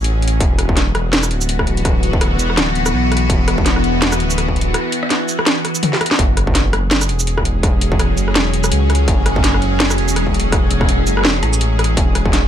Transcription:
Already playing: A1 F#3 C#4 G#4
0.04 closed hi-hat
0.22 closed hi-hat
0.28 closed hi-hat
0.40 E1 E3 B3 F#4, kick, closed hi-hat
0.59 cross-stick, closed hi-hat
0.69 kick
0.77 snare, closed hi-hat
0.95 E1, cross-stick, closed hi-hat
1.13 snare, closed hi-hat
1.23 cross-stick, shaker
1.31 D1, closed hi-hat
1.41 shaker
1.49 closed hi-hat
1.59 kick, cross-stick
1.67 closed hi-hat
1.77 closed hi-hat
1.85 kick, cross-stick, closed hi-hat
2.03 closed hi-hat
2.13 kick
2.21 cross-stick, closed hi-hat
2.39 E1, closed hi-hat, shaker
2.50 cross-stick
2.57 D1, snare, closed hi-hat
2.75 closed hi-hat
2.86 cross-stick, shaker
2.93 B1
3.12 cross-stick, closed hi-hat
3.17 closed hi-hat
3.30 E1, kick, closed hi-hat
3.48 cross-stick, closed hi-hat
3.58 kick
3.66 snare, closed hi-hat
3.76 cross-stick
3.84 E1, closed hi-hat
4.02 snare, closed hi-hat
4.12 cross-stick, shaker
4.20 D1, closed hi-hat
4.30 shaker
4.38 cross-stick, closed hi-hat
4.48 kick
4.56 closed hi-hat
4.61 closed hi-hat
4.74 cross-stick, closed hi-hat
4.92 closed hi-hat
5.03 cross-stick
5.10 snare, closed hi-hat
5.28 shaker
5.39 cross-stick
5.46 snare, closed hi-hat
5.65 cross-stick, closed hi-hat
5.75 shaker
5.83 closed hi-hat, high tom
5.93 snare
6.01 cross-stick, closed hi-hat
6.06 closed hi-hat
6.11 snare
6.19 F#1 F#3 G#3 C#4 G#4, kick, closed hi-hat
6.37 cross-stick, closed hi-hat
6.47 kick
6.55 snare, closed hi-hat
6.73 F#1, cross-stick, closed hi-hat
6.91 snare, closed hi-hat
7.01 cross-stick, shaker
7.09 E1, closed hi-hat
7.20 shaker
7.27 closed hi-hat
7.38 kick, cross-stick
7.45 closed hi-hat
7.63 kick, cross-stick, closed hi-hat
7.81 closed hi-hat
7.92 kick
7.99 cross-stick, closed hi-hat
8.17 F#1, closed hi-hat, shaker
8.28 cross-stick
8.35 E1, snare, closed hi-hat
8.53 closed hi-hat
8.64 cross-stick, shaker
8.72 C#2, closed hi-hat
8.90 cross-stick, closed hi-hat
8.95 closed hi-hat
9.08 F#1, kick, closed hi-hat
9.26 cross-stick, closed hi-hat
9.36 kick
9.44 snare, closed hi-hat
9.54 cross-stick
9.62 F#1, closed hi-hat
9.80 snare, closed hi-hat
9.90 cross-stick, shaker
9.98 E1, closed hi-hat
10.08 shaker
10.16 cross-stick, closed hi-hat
10.27 kick
10.34 closed hi-hat
10.40 closed hi-hat
10.52 kick, cross-stick, closed hi-hat
10.71 closed hi-hat
10.81 kick, cross-stick
10.89 closed hi-hat
11.07 F#1, closed hi-hat, shaker
11.17 cross-stick
11.19 cross-stick
11.21 cross-stick
11.23 E1, cross-stick
11.25 cross-stick, snare
11.27 cross-stick
11.30 cross-stick
11.43 A1, cross-stick, closed hi-hat
11.53 shaker
11.61 closed hi-hat
11.79 cross-stick, closed hi-hat
11.84 closed hi-hat
11.97 E1, kick, closed hi-hat
12.15 cross-stick, closed hi-hat
12.25 kick
12.33 snare, closed hi-hat

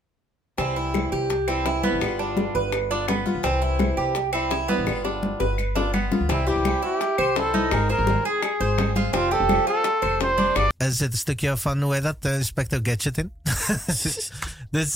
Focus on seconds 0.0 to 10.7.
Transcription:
0.57 C2 C3 E3 G3 C4 E4, high bongo, high conga
0.76 E4, high conga
0.94 high bongo, high conga, claves
1.12 C2 G4, high conga
1.30 muted steel-string acoustic guitar stroke, high bongo, high conga
1.48 E3 G3 C4 E4, high conga, claves
1.65 E3 G3 C4 E4, high bongo, low bongo, high conga
1.83 E3 G3 B3 C4 E4, high conga
1.93 A1
2.01 G1 G3 B3 F4, high bongo, high conga, claves
2.19 D4, high bongo, high conga
2.37 high bongo, high conga
2.55 G1 B4, high conga
2.72 muted steel-string acoustic guitar stroke, high bongo, high conga, claves
2.90 B3 D4 F4, high bongo, high conga
3.08 G3 B3 F4, high bongo, low bongo, high conga, claves
3.26 B3 F4, high bongo, high conga
3.35 B1
3.43 C2 C3 E3 G3 C4 E4, high bongo
3.62 E4, high conga
3.79 high bongo, high conga, claves
3.97 C2 G4
4.15 muted steel-string acoustic guitar stroke, high bongo, high conga
4.33 E3 G3 C4 E4, high conga, claves
4.51 E3 G3 C4 E4, high bongo, low bongo, high conga
4.68 E3 G3 B3 C4 E4, high conga
4.78 A1
4.86 G1 G3 B3 F4, high bongo, claves
5.05 D4, high bongo, high conga
5.23 high conga
5.40 G1 B4, high bongo, high conga
5.58 muted steel-string acoustic guitar stroke, high conga, claves
5.76 B3 D4 F4, low bongo, high conga
5.94 G3 B3 F4, high conga, claves
6.12 B3 F4, low bongo, high conga
6.20 D2
6.29 C2 C3 E3 G3 C4 E4, high bongo, high conga
6.47 E3 G3 C4 E4 G4, high conga
6.56 C2
6.65 E3 G3 C4 E4, high bongo, high conga, claves
6.82 E4 G4, high conga
7.00 muted steel-string acoustic guitar stroke, high bongo, high conga
7.18 C2 C5, high conga, claves
7.35 E3 G3 C4 E4 A4, high bongo, low bongo, high conga
7.54 E3 G3 C4 D#4 E4, high conga
7.71 G#1 D#3 G#3 C4 G#4 A#4, high bongo, high conga, claves
7.89 G#3 C4 G#4 A#4 C5, high bongo, high conga
7.99 G#1
8.07 D#3 G#3 C4 G#4, high bongo, high conga
8.25 G#4, high conga
8.43 G#4, muted steel-string acoustic guitar stroke, high bongo, high conga, claves
8.60 G#1 C5, high bongo, high conga
8.78 D#3 G#3 C4 G#4, high bongo, low bongo, high conga, claves
8.96 G#3 C4 F4 G#4, high bongo, high conga
9.13 F1 F3 G3 C4 F4 G4, high bongo
9.31 G3 C4 G4 A4, high conga
9.40 F1
9.49 F3 G3 C4 G4, high bongo, high conga, claves
9.67 F4 A4, high conga
9.84 muted steel-string acoustic guitar stroke, high bongo, high conga
10.02 F1 C5, high conga, claves
10.20 F3 G3 C4 G4 C5, high bongo, low bongo, high conga
10.37 G3 C4 D4 G4, high conga
10.55 G1 B2 D3 G3 B3 G4 D5, high bongo, claves

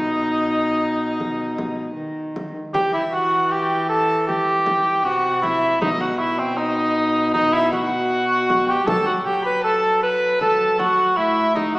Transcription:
Already playing: B2 D#4 D#5
1.20 frame drum
1.58 frame drum
1.96 D#3
2.36 frame drum
2.74 E3 G4 G5, frame drum
2.93 E4 E5
3.12 F#4 F#5
3.51 G4 G5
3.89 A4 A5
4.27 G4 G5, frame drum
4.66 frame drum
5.04 C3 F#4 F#5
5.42 E4 E5, frame drum
5.81 B2 D#4 D#5, frame drum
6.01 F#4 F#5
6.19 E4 E5
6.39 C4 C5
6.57 D#4 D#5
7.34 D#4 D#5, frame drum
7.53 E4 E5
7.73 F#4 F#5, frame drum
8.50 frame drum
8.67 G4 G5
8.87 F#3 A4 A5, frame drum
9.06 F#4 F#5
9.25 G4 G5
9.45 B4 B5
9.64 A4 A5
10.03 B4 B5
10.41 A4 A5, frame drum
10.78 F#4 F#5, frame drum
11.17 A2 E4 E5
11.55 D#4 D#5, frame drum
11.75 F#4 F#5

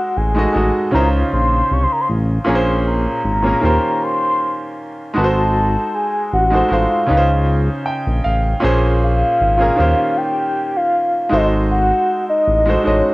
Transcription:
Already playing: G#3 D#4 F#4 A4 C5 F#5
0.17 A1 G#5
0.35 G#3 D#4 F#4 A4
0.39 D#5
0.53 A1 G#3 D#4 F#4 A4
0.57 D#5
0.91 C#2 C#3 C#4 D#4 E4 A#5
0.95 C5
1.01 F4
1.33 A#1 C6
1.71 C2 C#6
1.83 C6
1.92 A#5
2.01 C6
2.09 A1
2.45 A#1 A#2 A#3 C#4 G#4
2.49 A#4
2.55 C5
2.87 A#5
3.24 G#1
3.42 A#2 A#3 C#4 G#4
3.47 A#4
3.60 D#2 D#3 A#3 C#4 F4 G4
3.65 C5
4.03 C6
5.14 G#1 G#3 D#4 F#4 A4 A5
5.18 B4
5.24 C5
5.94 G#5
6.33 A1 F#5
6.50 G#3 D#4 F#4 A4
6.55 C5
6.69 A1 G#3 D#4 F#4 A4 F5
6.73 C5
7.06 C#2 C#3 C#4 D#4 F4
7.11 B4
7.17 C5
7.86 G5
8.07 A#1
8.24 A1 F5
8.60 A#1 A#2 A#3 C#4 G#4
8.64 C5
9.03 F5
9.40 G#1
9.57 A#2 A#3 C#4 G#4
9.62 A#4
9.76 D#2 D#3 A#3 C#4 F4 G4
9.80 C5
10.17 G5
10.76 F5
11.29 G#1 G#3 D#4 F#4 A4 D#5
11.33 C5
11.71 F#5
12.29 D#5
12.47 A1
12.66 G#3 D#4 F#4 A4
12.70 C5
12.83 A1 G#3 D#4 F#4 A4 C#5
12.87 D#5

